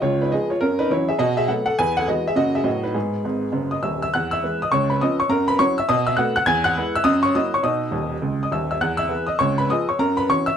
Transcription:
0.02 C#2 F4 C#5
0.21 D#4 B4
0.32 F3 G#3 B3 G#4 D#5
0.50 F4 C#5
0.61 F#2 C#4 A#4
0.79 D#4 B4
0.90 E3 F#3 C#4 E4 C#5
1.09 G#4 E5
1.19 B2 F#4 D#5
1.37 G#4 E5
1.48 F#3 A3 B3 A4 F#5
1.66 A4 F#5
1.79 E2 B4 G#5
1.97 A4 F#5
2.08 E3 G#3 B3 F#4 D#5
2.28 G#4 E5
2.35 F#2 C#3 F#3 A#3 F#4 D#5
2.55 G#4 E5
2.64 A2 F#3 B3 F#4 D#5
2.83 D#4 B4
2.94 G#2 B3 G#4
3.24 G#1 G#2
3.52 F#1 F#2
3.71 D#5 D#6
3.83 D#1 D#2 E5 E6
4.02 E5 E6
4.14 E2 F#5 F#6
4.31 E5 E6
4.43 E3 G#3 B3
4.62 D#5 D#6
4.72 C#2 C#5 C#6
4.90 B4 B5
5.01 F3 B3 C#4 D#5 D#6
5.20 C#5 C#6
5.29 F#2 A#4 A#5
5.48 B4 B5
5.59 F#3 C#4 E4 C#5 C#6
5.78 E5 E6
5.89 B2 D#5 D#6
6.07 E5 E6
6.17 A3 B3 F#4 F#5 F#6
6.36 F#5 F#6
6.46 E2 G#5 G#6
6.64 F#5 F#6
6.77 G#3 B3 E4
6.95 E5 E6
7.04 F#2 D#5 D#6
7.23 C#5 C#6
7.35 F#3 A#3 E4 D#5 D#6
7.54 C#5 C#6
7.63 B2 D#4 D#5 D#6
7.91 D#1 D#2
8.22 C#2
8.43 D#5 D#6
8.52 D#1 D#2 E5 E6
8.71 E5 E6
8.81 E2 F#5 F#6
8.97 E5 E6
9.09 E3 B3 G#4
9.27 D#5 D#6
9.39 C#2 C#5 C#6
9.58 B4 B5
9.70 F3 B3 G#4 D#5 D#6
9.89 C#5 C#6
9.99 F#2 A#4 A#5
10.17 B4 B5
10.29 E3 C#4 F#4 C#5 C#6
10.46 E5 E6

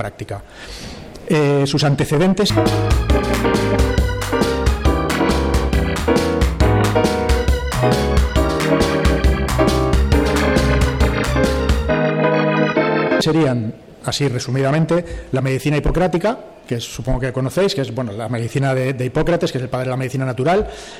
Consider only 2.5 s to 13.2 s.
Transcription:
Already playing: G#1 E4
2.57 D#4 E4 F#4 A#4
2.65 G#1 G#4, snare, closed hi-hat
2.91 A1, kick, clap, closed hi-hat
3.08 A#1 A#2 G3 G#3 C4 D4 G4 G#4, kick, closed hi-hat
3.22 snare
3.34 clap, closed hi-hat
3.44 C4 D4 G4 A#4
3.54 G#1, snare, closed hi-hat
3.79 B4, kick, snare, clap, closed hi-hat
3.98 G1, kick, closed hi-hat
4.22 B4, clap, closed hi-hat
4.32 C4 D4 G4 A#4
4.41 C#2 A#4, snare, closed hi-hat
4.66 D2 G#4, kick, clap, closed hi-hat
4.85 D#2 D#3 B3 C#4 E4 G4, kick, closed hi-hat
5.09 G3 B3 C#4 E4 F#4, clap, closed hi-hat
5.20 B3 C#4 E4 A#4
5.29 C#2 G4, snare, closed hi-hat
5.54 kick, snare, clap, closed hi-hat
5.73 E2 E3 G3 B3 C#4, kick, closed hi-hat
5.97 D#2, clap, closed hi-hat
6.08 B3 C#4 E4 A#4
6.16 E2, snare, closed hi-hat
6.42 kick, clap, closed hi-hat
6.60 G#1 G#2 F#3 A#3 B3 D#4 F#4 G#4, kick, closed hi-hat
6.85 clap, closed hi-hat
6.95 B3 D#4 F#4 A#4
7.04 D#2, snare, closed hi-hat
7.29 B4, kick, snare, clap, closed hi-hat
7.48 C#2, kick, closed hi-hat
7.73 B1 D#5, clap, closed hi-hat
7.83 B3 D#4 F#4 G#4
7.92 C#2 C#5, snare, closed hi-hat
8.17 D2 B4, kick, clap, closed hi-hat
8.36 D#2 D#3 C#4 D#4 E4 G4 A#4, kick, closed hi-hat
8.48 snare
8.61 D#3 G3 C#4 A#4, clap, closed hi-hat
8.71 C#4 D#4 E4 A#4
8.80 E2 G4, snare, closed hi-hat
9.05 kick, snare, clap, closed hi-hat
9.24 C#2 E3 G3 C#4, kick, closed hi-hat
9.49 B1, clap, closed hi-hat
9.58 C#4 D#4 E4 G4
9.67 C2, snare, closed hi-hat
9.93 C#2 A#4, kick, clap, closed hi-hat
10.12 D2 D3 G#3 C4 D4 G#4 A#4, kick, closed hi-hat
10.24 snare
10.37 C#5, clap, closed hi-hat
10.47 C4 D4 G#4 C5
10.55 C2 B4, snare, closed hi-hat
10.81 B4, kick, clap, closed hi-hat
11.00 A#1 D3 G#3 C4 A#4, kick, closed hi-hat
11.25 C2 D5, clap, closed hi-hat
11.35 C4 D4 G#4 C5
11.44 C#2 A#4, snare, closed hi-hat
11.69 D2, kick, clap, closed hi-hat
11.88 D#3 G#3 B3 D#4 G#4 B4
12.23 B3 D#4 G#4 B4
12.32 C#5
12.57 B4
12.75 D#3 A3 C4 D#4 F4 A4
13.04 G#4
13.11 C4 D#4 F4 C5

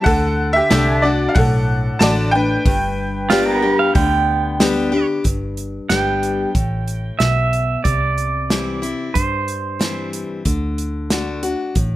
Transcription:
0.04 D2 D3 A4 F#5, kick, open hi-hat
0.53 G4 E5
0.70 C2 D3 A3 D4 A4 D5 G5, snare, open hi-hat
0.98 A5
1.02 D4 F#4 D5
1.29 F5
1.35 B1 A2 A4 F#5, kick, open hi-hat
1.99 A1 D3 A3 D4 F#4 D5 A5, snare, open hi-hat
2.31 D4 B4 G5
2.65 G1 G2, kick, open hi-hat
3.30 G3 A3 B3 D4 F4 G4 D5, snare, open hi-hat
3.34 G5
3.46 A#4
3.57 B3
3.62 D4 G4
3.79 F5
3.95 D2 D3 G5, kick, open hi-hat
4.60 G3 B3 D4 G4, snare, open hi-hat
4.92 D4 G4
5.24 G1 G2, kick, closed hi-hat
5.57 closed hi-hat
5.89 G1 G3 B3 D4 G4 G5, snare, closed hi-hat
6.23 closed hi-hat
6.55 A1 A2, kick, closed hi-hat
6.88 closed hi-hat
7.19 B1 B2 E5, snare, closed hi-hat
7.53 closed hi-hat
7.84 C2 C3 D5, kick, closed hi-hat
8.18 closed hi-hat
8.50 E3 G3 C4 E4, snare, closed hi-hat
8.82 C4 E4, closed hi-hat
9.14 G2 C5, kick, closed hi-hat
9.48 closed hi-hat
9.79 E3 G3 C4 E4, snare, closed hi-hat
10.13 closed hi-hat
10.45 D2 D3, kick, closed hi-hat
10.78 closed hi-hat
11.10 D3 A3 D4 F#4, snare, closed hi-hat
11.43 D4 F#4, closed hi-hat
11.75 A1 A2, kick, closed hi-hat

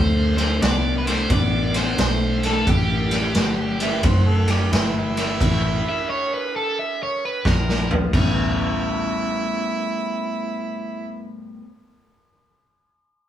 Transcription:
Already playing: D2 D3 A3 C5
0.36 D3 A3 C5, snare, ride
0.60 C2 D3 B3 D5, snare, ride
0.98 B4
1.05 D3 A3 C5, snare, ride
1.30 A1 D3 B3 D5, kick, snare, ride
1.74 D3 B3 C5, snare, ride
1.98 B1 D3 A3 C5, snare, ride
2.43 D3 A3 A4, snare, ride
2.67 A1 A2 E3 G4, kick, ride
3.11 A2 E3, snare, ride
3.35 G1 A2 F#3, snare, ride
3.80 A2 E3 E5, snare, ride
4.03 F#1 A2 F#3 C5, kick, snare, ride
4.27 A4
4.47 A2 F#3, snare, ride
4.51 G4
4.71 G1 A2 E3 E4, snare, ride
4.97 E4
5.15 A2 E3, snare, ride
5.39 A1 A2 E3, kick, crash, ride
5.89 E5
6.10 C#5
6.34 B4
6.56 A4
6.79 E5
7.03 C#5
7.25 B4
7.45 A#1 A#2 F3 A#4, kick, snare, high tom
7.69 snare
7.88 A#2 F3, floor tom
8.11 A1 A2 G3 B3 C#4, kick, crash
8.15 E4

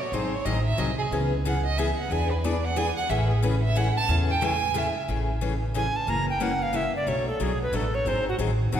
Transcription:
0.00 C#5
0.12 G#1 D#3 F#3 C4 D#4 G#4 C5
0.34 C#5
0.45 A1 D#3 F#3 C4 D#4 G#4 D#5
0.65 E5
0.77 C2 D#3 F#3 C4 D#4 G#4 D#5
0.98 G#4
1.11 C#2 C#3 E3 B3 C#4 G#4
1.45 C#3 E3 B3 C#4 G#4 F#5
1.66 D#5
1.78 C#3 E3 B3 C#4 G#4 E5
1.98 F#5
2.10 E2 E3 B3 D4 G#4 G#5
2.30 B4
2.44 E3 B3 D4 G#4 D5
2.64 F#5
2.76 E3 B3 D4 G#4 G#5
2.97 F#5
3.09 A1 C#3 E3 A3 C#4 G#4 E5
3.29 G#4
3.43 C#3 E3 A3 C#4 G#4 B4
3.64 E5
3.75 C#3 E3 A3 C#4 G#4 F#5
3.97 A5
4.08 E2 C#3 E3 A3 C#4 G#4
4.30 G5
4.41 C#3 E3 A3 C#4 G#4 G#5
4.74 C#3 E3 A3 C#4 G#4 E5
5.08 A1 C#3 E3 A3 C#4 G#4
5.41 C#3 E3 A3 C#4 G#4
5.74 C#3 E3 A3 C#4 G#4 G#5
5.96 A5
6.07 F#1 C#3 E3 A#3 C#4 F#4 A#5
6.30 G5
6.40 C#3 E3 A#3 C#4 F#4 F#5
6.62 F5
6.73 C#3 E3 A#3 C#4 F#4 E5
6.96 D5
7.07 B1 B2 F#3 A3 D4 F#4 C#5
7.27 A4
7.40 B1 B2 F#3 A3 D4 F#4 G#4
7.62 B4
7.72 A1 B2 F#3 A3 D4 F#4 A4
7.95 C#5
8.05 G#1 D#3 F#3 C4 D#4 G#4 C5
8.29 F#4
8.39 A1 D#3 F#3 C4 D#4 G#4
8.72 C2 D#3 F#3 C4 D#4 G#4 F#5

